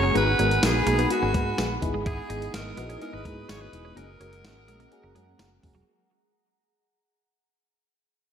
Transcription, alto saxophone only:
0.00 0.15 C#5 loud
0.17 0.66 B4 loud
0.65 1.11 G#4 loud
1.12 1.79 F#4 medium
2.07 2.51 G#4 loud
2.54 2.98 A#4 loud
3.02 3.16 A#4 loud
3.14 3.51 B4 loud
3.50 3.63 C#5 loud
3.61 3.97 B4 loud
3.98 5.36 A#4 loud

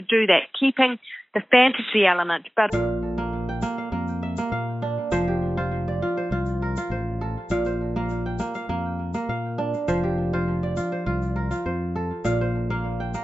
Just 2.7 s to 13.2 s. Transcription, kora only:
2.70 5.07 A#2 medium
2.70 3.49 F4 medium
2.70 3.31 C5 medium
2.70 3.73 F5 medium
3.18 3.62 A#3 medium
3.49 4.42 G5 medium
3.62 3.92 A#3 medium
3.78 4.29 F5 medium
3.92 4.38 A#3 medium
4.23 5.18 E5 medium
4.38 6.31 A#3 medium
4.52 5.52 F5 medium
4.82 6.50 D4 medium
5.12 7.46 F3 loud
5.12 5.57 C5 medium
5.28 6.69 G4 medium
5.57 6.02 F4 medium
5.57 6.17 C5 medium
5.88 6.99 D5 medium
6.02 6.32 F4 medium
6.17 6.91 C5 medium
6.32 6.77 F4 medium
6.62 7.27 A#4 medium
6.77 8.29 F4 medium
6.91 7.66 C5 medium
7.21 7.57 A4 medium
7.51 9.85 A#2 medium
7.51 7.96 F5 medium
7.66 8.85 C5 medium
7.96 8.39 A#3 medium
7.96 8.55 F5 medium
8.26 9.19 G5 medium
8.40 8.69 A#3 medium
8.55 9.29 F5 medium
8.69 9.14 A#3 medium
9.14 11.07 A#3 medium
9.29 10.29 F5 medium
9.58 11.26 D4 medium
9.88 12.22 F3 medium
9.88 10.33 C5 medium
10.03 11.45 G4 medium
10.33 10.77 F4 medium
10.33 10.92 C5 medium
10.63 11.74 D5 medium
10.77 11.06 F4 medium
10.92 11.65 C5 medium
11.06 11.50 F4 medium
11.36 12.02 A#4 medium
11.51 13.02 F4 medium
11.66 12.41 C5 medium
11.96 12.31 A4 medium
12.25 13.23 A#2 medium
12.25 12.70 F5 medium
12.41 13.23 C5 medium
12.70 13.14 A#3 medium
12.70 13.23 F5 medium
13.00 13.23 G5 medium
13.14 13.23 A#3 medium

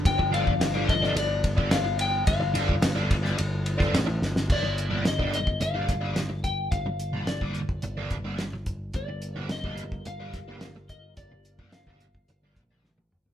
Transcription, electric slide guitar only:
0.06 0.34 G5 loud
0.34 0.85 F5 medium
0.90 1.18 D#5 medium
1.18 1.69 D5 medium
1.72 2.01 F5 medium
2.01 2.27 G5 medium
2.27 3.90 F5 medium
4.52 5.08 D5 medium
5.08 5.34 D#5 medium
5.35 5.62 D#5 medium
5.62 6.43 F5 medium
6.44 6.71 G5 medium
6.71 7.29 F5 medium
7.27 8.07 D5 medium
8.96 9.40 D5 medium
9.40 9.51 C5 medium
9.52 10.08 D#5 medium
10.07 10.92 F5 medium
10.90 11.17 D#5 medium
11.17 11.74 D5 medium
11.73 12.52 F5 medium

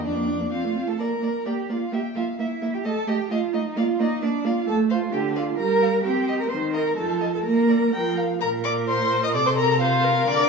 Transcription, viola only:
0.03 0.17 D4 soft
0.15 0.29 A#3 soft
0.27 0.41 D4 soft
0.40 0.51 A#3 soft
0.51 0.66 C4 soft
0.64 0.77 A3 soft
0.76 0.89 C4 soft
0.87 0.98 A3 soft
0.99 1.07 A#3 soft
1.22 1.30 A#3 soft
1.46 1.54 A#3 soft
1.69 1.77 A#3 soft
1.92 2.00 A#3 soft
2.16 2.24 A#3 soft
2.39 2.47 A#3 soft
2.62 2.70 A#3 soft
2.85 2.93 A3 soft
3.07 3.15 A3 medium
3.30 3.38 A3 soft
3.53 3.61 A3 medium
3.76 3.84 A#3 medium
3.99 4.07 A#3 medium
4.22 4.30 A#3 medium
4.44 4.52 A#3 medium
4.67 5.05 A3 medium
5.13 5.51 D3 medium
5.59 5.97 G3 medium
6.04 6.43 C4 medium
6.50 6.90 D#3 medium
6.97 7.37 F3 medium
7.45 7.86 A#3 medium
7.94 8.34 F3 medium
8.42 9.36 A#4 medium
9.35 9.82 A4 medium
9.81 10.06 C5 medium
10.04 10.48 A#4 medium

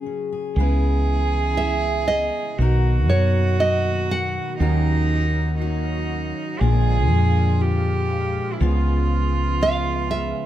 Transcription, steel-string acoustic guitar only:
0.00 0.57 C#3 soft
0.00 0.56 F#3 medium
0.00 0.31 G#4 soft
0.06 0.51 C#4 soft
0.33 0.60 G#4 soft
0.58 2.60 C#3 medium
0.58 2.60 B3 medium
0.58 1.59 E4 medium
0.58 2.55 B4 medium
1.60 2.54 E4 medium
2.60 4.54 B2 medium
2.60 4.55 D#4 medium
2.60 3.59 F#4 medium
2.60 4.55 A#4 medium
3.61 4.54 F#4 medium
4.60 6.54 D#3 medium
4.60 6.55 C#4 medium
4.60 5.60 F#4 medium
4.60 6.55 A#4 medium
5.62 6.55 F#4 medium
6.61 8.54 A#2 medium
6.61 8.55 D4 medium
6.61 7.59 F4 medium
7.61 8.54 F4 medium
8.60 10.45 C#3 medium
8.60 10.45 B3 medium
8.60 9.60 F4 medium
8.60 10.45 B4 medium
9.61 10.45 F4 medium

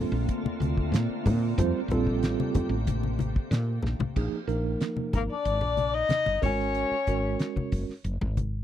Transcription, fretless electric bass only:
0.12 0.25 A#1 medium
0.43 muted fretless electric bass stroke soft
0.60 0.93 D2 medium
0.92 1.06 A#2 medium
1.09 muted fretless electric bass stroke soft
1.26 1.52 A#2 medium
1.58 1.71 F2 medium
1.72 muted fretless electric bass stroke soft
1.88 2.21 A#1 medium
2.21 2.35 A1 medium
2.55 muted fretless electric bass stroke soft
2.69 3.37 A1 medium
3.51 3.78 A#2 medium
3.83 3.97 A#1 medium
3.99 muted fretless electric bass stroke soft
4.16 4.30 A#1 medium
4.32 muted fretless electric bass stroke soft
4.47 4.75 A#1 medium
4.97 muted fretless electric bass stroke soft
5.13 5.27 G#1 medium
5.30 muted fretless electric bass stroke soft
5.45 5.59 G#1 medium
5.61 6.02 A#1 medium
6.10 muted fretless electric bass stroke soft
6.26 6.40 G1 medium
6.42 6.83 G#1 medium
6.91 muted fretless electric bass stroke soft
7.07 7.35 G#1 medium
7.56 muted fretless electric bass stroke soft
7.72 7.86 F#1 medium
7.89 muted fretless electric bass stroke soft
8.04 8.18 F#1 medium
8.21 8.62 G#1 medium

